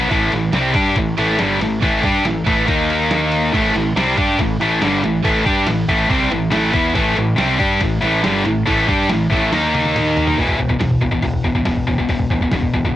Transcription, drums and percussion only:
0.11 kick loud
0.11 ride loud
0.32 ride medium
0.53 snare loud
0.53 ride loud
0.74 kick loud
0.74 ride medium
0.96 kick medium
0.96 ride loud
1.18 ride medium
1.39 snare loud
1.39 ride loud
1.61 ride medium
1.82 kick loud
1.82 ride loud
2.03 kick loud
2.03 ride medium
2.25 snare loud
2.25 ride loud
2.47 kick loud
2.47 ride medium
2.68 kick loud
2.68 ride loud
2.90 ride medium
3.11 snare loud
3.11 ride loud
3.32 ride medium
3.54 kick loud
3.54 crash loud
3.76 ride medium
3.97 snare loud
3.97 ride loud
4.17 kick loud
4.17 ride medium
4.39 kick medium
4.39 ride loud
4.61 ride medium
4.82 snare loud
4.82 ride loud
5.04 ride medium
5.25 kick loud
5.25 ride loud
5.46 kick loud
5.46 ride medium
5.67 snare loud
5.67 ride loud
5.89 kick loud
5.89 ride medium
6.10 kick loud
6.10 ride loud
6.32 ride medium
6.52 snare loud
6.52 ride loud
6.74 kick loud
6.74 ride medium
6.95 kick loud
6.95 ride loud
7.17 ride medium
7.38 snare loud
7.38 ride loud
7.60 kick loud
7.60 ride medium
7.81 kick loud
7.81 ride loud
8.02 ride medium
8.24 snare loud
8.24 ride loud
8.45 ride medium
8.67 kick loud
8.67 ride loud
8.88 kick loud
8.88 ride medium
9.09 snare loud
9.09 ride loud
9.31 kick loud
9.31 ride medium
9.53 snare medium
9.53 ride loud
9.75 high tom medium
9.75 ride medium
9.86 high tom medium
9.96 mid tom medium
9.96 ride loud
10.17 floor tom loud
10.17 ride medium
10.27 floor tom medium
10.38 kick medium
10.38 open hi-hat medium
10.49 kick medium
10.59 kick medium
10.70 kick medium
10.80 kick medium
10.80 snare loud
10.80 open hi-hat medium
10.91 kick medium
11.02 kick medium
11.12 kick medium
11.22 kick medium
11.22 open hi-hat medium
11.34 kick medium
11.44 kick medium
11.55 kick medium
11.66 kick medium
11.66 snare loud
11.66 open hi-hat medium
11.77 kick medium
11.88 kick medium
11.98 kick medium
12.09 kick medium
12.09 open hi-hat medium
12.20 kick medium
12.30 kick medium
12.41 kick medium
12.51 kick medium
12.51 snare medium
12.51 open hi-hat medium
12.62 kick medium
12.73 kick medium
12.85 kick medium

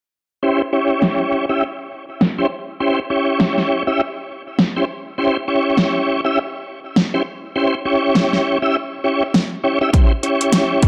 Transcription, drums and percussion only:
1.02 snare loud
2.21 snare loud
3.40 snare loud
3.58 snare soft
4.59 snare loud
5.78 snare loud
6.96 snare loud
8.15 snare loud
8.33 snare soft
9.34 snare loud
9.94 kick loud
9.94 closed hi-hat medium
10.23 closed hi-hat soft
10.41 closed hi-hat soft
10.53 snare loud
10.53 closed hi-hat medium
10.82 kick loud
10.82 closed hi-hat soft

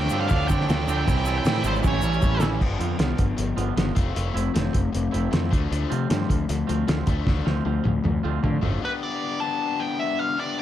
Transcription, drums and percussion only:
0.10 crash medium
0.10 shaker loud
0.29 kick loud
0.29 crash medium
0.29 shaker medium
0.49 kick medium
0.49 crash medium
0.49 shaker loud
0.61 snare soft
0.69 snare loud
0.69 crash medium
0.69 shaker medium
0.88 crash medium
0.88 shaker loud
1.08 kick loud
1.08 crash medium
1.08 shaker medium
1.25 crash medium
1.25 shaker loud
1.45 snare loud
1.45 crash medium
1.45 shaker medium
1.64 crash medium
1.64 shaker loud
1.75 shaker soft
1.84 kick loud
1.84 shaker medium
2.02 shaker medium
2.13 shaker soft
2.22 kick medium
2.22 shaker medium
2.40 snare medium
2.40 shaker medium
2.61 kick loud
2.61 crash medium
2.81 closed hi-hat medium
2.99 snare loud
2.99 closed hi-hat medium
3.18 kick medium
3.18 closed hi-hat medium
3.38 closed hi-hat medium
3.58 closed hi-hat medium
3.77 snare loud
3.77 closed hi-hat medium
3.96 kick medium
3.96 closed hi-hat medium
4.16 closed hi-hat medium
4.37 closed hi-hat medium
4.56 snare loud
4.56 closed hi-hat medium
4.74 kick medium
4.74 closed hi-hat medium
4.95 closed hi-hat medium
5.14 closed hi-hat medium
5.33 snare loud
5.33 closed hi-hat medium
5.53 kick medium
5.53 closed hi-hat medium
5.73 closed hi-hat medium
5.92 closed hi-hat medium
6.10 snare loud
6.10 closed hi-hat medium
6.30 kick medium
6.30 closed hi-hat medium
6.49 closed hi-hat medium
6.69 closed hi-hat medium
6.88 snare medium
6.88 closed hi-hat medium
7.07 kick medium
7.07 closed hi-hat medium
7.27 kick loud
7.27 snare medium
7.47 snare medium
7.85 high tom medium
8.05 mid tom medium
8.44 floor tom medium
8.63 floor tom medium

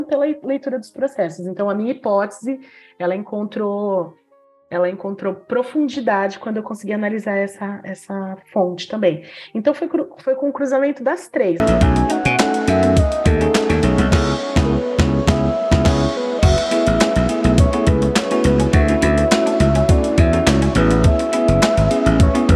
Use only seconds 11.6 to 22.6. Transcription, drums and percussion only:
11.67 closed hi-hat medium
11.81 kick loud
11.81 closed hi-hat medium
11.96 closed hi-hat soft
12.10 closed hi-hat medium
12.25 closed hi-hat medium
12.39 snare loud
12.39 clap medium
12.39 closed hi-hat medium
12.54 closed hi-hat soft
12.68 closed hi-hat medium
12.83 closed hi-hat soft
12.97 kick loud
12.97 closed hi-hat loud
13.12 closed hi-hat soft
13.26 kick medium
13.26 closed hi-hat medium
13.41 closed hi-hat soft
13.55 snare loud
13.55 clap medium
13.55 closed hi-hat medium
13.70 closed hi-hat soft
13.83 closed hi-hat medium
13.98 closed hi-hat medium
14.12 kick loud
14.12 snare medium
14.12 crash medium
14.56 kick loud
14.56 snare loud
14.99 kick loud
14.99 snare loud
15.27 kick loud
15.27 snare loud
15.72 kick loud
15.72 snare medium
15.85 kick loud
15.85 snare loud
15.85 crash medium
16.43 kick loud
16.43 closed hi-hat medium
16.43 crash medium
16.58 closed hi-hat soft
16.71 closed hi-hat medium
16.87 closed hi-hat medium
17.00 snare loud
17.00 clap medium
17.00 closed hi-hat medium
17.16 closed hi-hat medium
17.29 closed hi-hat medium
17.44 closed hi-hat soft
17.58 kick loud
17.58 closed hi-hat loud
17.73 closed hi-hat medium
17.87 kick loud
17.87 closed hi-hat medium
18.02 closed hi-hat soft
18.16 snare loud
18.16 clap loud
18.16 closed hi-hat medium
18.31 closed hi-hat medium
18.44 closed hi-hat medium
18.60 closed hi-hat medium
18.73 kick loud
18.73 closed hi-hat medium
18.88 closed hi-hat medium
19.02 closed hi-hat medium
19.18 closed hi-hat soft
19.31 snare loud
19.31 clap medium
19.31 closed hi-hat medium
19.47 closed hi-hat medium
19.60 closed hi-hat medium
19.75 closed hi-hat soft
19.89 kick loud
19.89 closed hi-hat loud
20.04 closed hi-hat medium
20.18 kick loud
20.18 closed hi-hat medium
20.33 closed hi-hat soft
20.47 snare loud
20.47 clap medium
20.47 closed hi-hat medium
20.62 closed hi-hat medium
20.75 closed hi-hat medium
20.91 closed hi-hat medium
21.04 kick loud
21.04 closed hi-hat medium
21.19 closed hi-hat medium
21.33 closed hi-hat medium
21.48 closed hi-hat medium
21.62 snare loud
21.62 clap medium
21.62 closed hi-hat medium
21.77 closed hi-hat medium
21.91 closed hi-hat medium
22.06 closed hi-hat soft
22.20 kick loud
22.20 closed hi-hat loud
22.35 closed hi-hat medium
22.49 kick loud
22.49 closed hi-hat medium

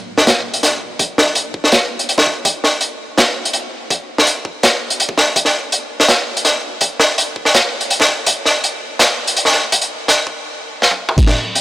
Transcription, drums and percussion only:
0.18 snare medium
0.27 snare loud
0.27 closed hi-hat medium
0.54 closed hi-hat medium
0.63 snare soft
0.63 closed hi-hat medium
0.99 kick loud
0.99 closed hi-hat medium
1.18 snare medium
1.35 closed hi-hat medium
1.54 kick medium
1.64 snare medium
1.72 snare loud
1.72 closed hi-hat medium
1.99 closed hi-hat medium
2.09 closed hi-hat medium
2.18 kick loud
2.18 snare medium
2.27 kick medium
2.45 kick loud
2.45 closed hi-hat medium
2.64 snare medium
2.81 closed hi-hat medium
3.18 snare loud
3.18 snare medium
3.18 closed hi-hat medium
3.45 closed hi-hat medium
3.53 closed hi-hat medium
3.90 kick loud
3.90 closed hi-hat medium
4.18 snare medium
4.27 closed hi-hat medium
4.45 kick medium
4.63 snare loud
4.63 snare soft
4.63 closed hi-hat medium
4.90 closed hi-hat soft
5.00 closed hi-hat medium
5.09 kick loud
5.18 kick medium
5.18 snare medium
5.36 kick loud
5.36 closed hi-hat medium
5.45 snare soft
5.72 closed hi-hat medium
6.00 snare medium
6.08 snare loud
6.08 closed hi-hat medium
6.37 closed hi-hat medium
6.45 snare soft
6.45 closed hi-hat medium
6.81 kick loud
6.81 closed hi-hat medium
7.00 snare medium
7.18 closed hi-hat medium
7.36 kick medium
7.45 snare medium
7.54 snare loud
7.54 closed hi-hat medium
7.81 closed hi-hat soft
7.90 closed hi-hat medium
8.00 kick loud
8.00 snare medium
8.09 kick medium
8.26 kick loud
8.26 closed hi-hat medium
8.45 snare medium
8.64 closed hi-hat medium
8.99 snare loud
8.99 snare medium
8.99 closed hi-hat medium
9.27 closed hi-hat medium
9.37 closed hi-hat medium
9.45 snare medium
9.47 snare soft
9.50 snare soft
9.52 snare soft
9.54 snare soft
9.56 snare soft
9.59 snare soft
9.61 snare soft
9.72 kick loud
9.72 closed hi-hat medium
9.81 closed hi-hat medium
10.08 snare medium
10.08 closed hi-hat medium
10.27 kick medium
10.82 snare medium
10.91 high tom medium
11.09 mid tom medium
11.18 kick loud
11.18 closed hi-hat medium
11.18 crash loud
11.27 snare medium
11.55 closed hi-hat medium

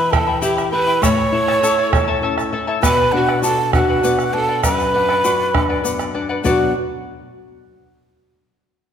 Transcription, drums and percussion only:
0.13 bombo rim medium
0.13 bombo low medium
0.13 shaker soft
0.42 shaker medium
0.58 bombo rim medium
0.58 shaker soft
0.73 bombo rim soft
1.03 bombo rim medium
1.03 bombo low medium
1.03 shaker loud
1.48 bombo rim medium
1.64 shaker medium
1.78 bombo rim soft
1.93 bombo rim medium
1.93 bombo low medium
1.93 shaker soft
2.38 bombo rim medium
2.38 shaker soft
2.53 bombo rim soft
2.83 bombo rim medium
2.83 bombo low medium
2.83 shaker loud
3.29 bombo rim medium
3.43 shaker medium
3.58 bombo rim soft
3.73 bombo rim medium
3.73 bombo low medium
3.73 shaker soft
4.04 shaker medium
4.19 bombo rim medium
4.19 shaker soft
4.34 bombo rim soft
4.63 bombo rim medium
4.63 bombo low medium
4.63 shaker loud
4.79 shaker soft
4.94 bombo rim soft
5.09 bombo rim medium
5.25 bombo rim soft
5.25 shaker loud
5.40 bombo rim soft
5.55 bombo rim medium
5.55 bombo low medium
5.85 bombo rim soft
5.85 shaker medium
5.99 bombo rim medium
5.99 shaker soft
6.15 bombo rim soft
6.45 bombo low medium
6.45 shaker medium

